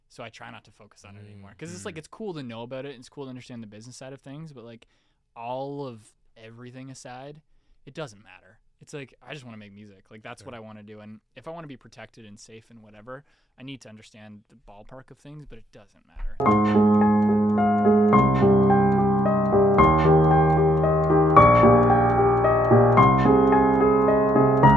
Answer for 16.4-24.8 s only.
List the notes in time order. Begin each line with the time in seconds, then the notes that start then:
16.46 G#2 C6
16.74 G#3 G#4
17.01 G#5
17.29 G#4
17.58 F5
17.85 G#3 G#4
18.13 C2 C6
18.41 G2 G4
18.70 G5
18.98 G4
19.26 D#5
19.52 G2 G4
19.78 D#2 C6
20.04 D#3 G4
20.31 G5
20.57 G4
20.83 D#5
21.10 D#3 G4
21.36 A#1 C#6
21.63 A#2 G4
21.90 G5
22.18 G4
22.44 D#5
22.71 A#2 G4
22.97 C2 C6
23.25 C3 G#4
23.52 G#5
23.80 G#4
24.08 D#5
24.35 C3 G#4
24.63 C#2 A#5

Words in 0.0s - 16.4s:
So I try not to focus on it anymore mm, because it's like mm. it's cool to know about it. and It's cool to understand the business side of things, but like all of everything aside, it doesn't matter. It's like I just want to make music. Like that's what I want to do. And if I want to be protected and safe and whatever, I need to understand the ballpark of things, but it doesn't matter.